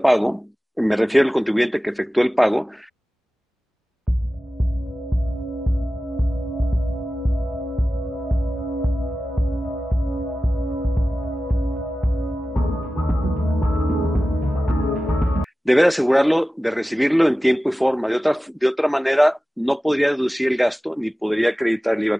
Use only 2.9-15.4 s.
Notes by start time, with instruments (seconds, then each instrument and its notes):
4.07 analog synth pad C#4 B4 D#5 E5, kick, closed hi-hat
4.20 closed hi-hat
4.33 closed hi-hat
4.47 closed hi-hat
4.60 kick, closed hi-hat
4.73 closed hi-hat
4.86 closed hi-hat
5.00 closed hi-hat
5.12 kick, closed hi-hat
5.27 closed hi-hat
5.39 closed hi-hat
5.53 closed hi-hat
5.66 kick, closed hi-hat
5.93 closed hi-hat
6.06 closed hi-hat
6.19 kick, closed hi-hat
6.33 closed hi-hat
6.46 closed hi-hat
6.60 kick, closed hi-hat
6.72 kick, closed hi-hat
6.86 closed hi-hat
6.99 closed hi-hat
7.13 closed hi-hat
7.25 kick, closed hi-hat
7.39 closed hi-hat
7.52 closed hi-hat
7.66 closed hi-hat
7.78 kick, closed hi-hat
8.05 closed hi-hat
8.19 closed hi-hat
8.31 kick, closed hi-hat
8.46 closed hi-hat
8.58 closed hi-hat
8.72 closed hi-hat
8.84 kick, closed hi-hat
8.98 closed hi-hat
9.11 closed hi-hat
9.25 closed hi-hat
9.37 kick, closed hi-hat
9.52 closed hi-hat
9.64 closed hi-hat
9.78 closed hi-hat
9.91 kick, closed hi-hat
10.17 closed hi-hat
10.31 closed hi-hat
10.44 kick, closed hi-hat
10.58 closed hi-hat
10.70 closed hi-hat
10.84 kick, closed hi-hat
10.96 kick, closed hi-hat
11.10 closed hi-hat
11.23 closed hi-hat
11.37 closed hi-hat
11.50 kick, closed hi-hat
11.64 closed hi-hat
11.76 closed hi-hat
11.90 closed hi-hat
12.03 kick, closed hi-hat
12.30 analog synth pad A3 D#4, closed hi-hat
12.44 closed hi-hat
12.55 fingered electric bass D#2, analog polysynth A3 C#4 D#4 G#4, clean electric guitar G#4 A4 C#5 D#5, kick, closed hi-hat, high conga
12.70 closed hi-hat
12.83 open hi-hat
12.96 fingered electric bass D#2, clean electric guitar G#4 A4 C#5 D#5, closed hi-hat
13.09 kick, snare, closed hi-hat
13.23 closed hi-hat, high conga, low conga
13.36 fingered electric bass D#2, open hi-hat
13.50 closed hi-hat
13.61 fingered electric bass D#2, analog polysynth A3 C#4 D#4 G#4, clean electric guitar G#4 A4 C#5 D#5, kick, closed hi-hat
13.77 closed hi-hat
13.88 analog polysynth A3 C#4 D#4 G#4, open hi-hat, high conga
14.03 fingered electric bass D#2, closed hi-hat
14.15 kick, snare, closed hi-hat
14.41 fingered electric bass C#2, analog synth pad C#5, muted clean electric guitar stroke, open hi-hat
14.55 muted clean electric guitar stroke, closed hi-hat
14.68 fingered electric bass D#2, analog polysynth A3 C#4 D#4 G#4, clean electric guitar G#4 A4 C#5 D#5, kick, closed hi-hat, high conga
14.83 closed hi-hat
14.95 open hi-hat
15.08 fingered electric bass D#2, clean electric guitar G#4 A4 C#5 D#5, kick, closed hi-hat
15.22 kick, snare, closed hi-hat
15.35 closed hi-hat, high conga, low conga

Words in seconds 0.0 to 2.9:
pago, me refiero al contribuyente que efectúa el pago,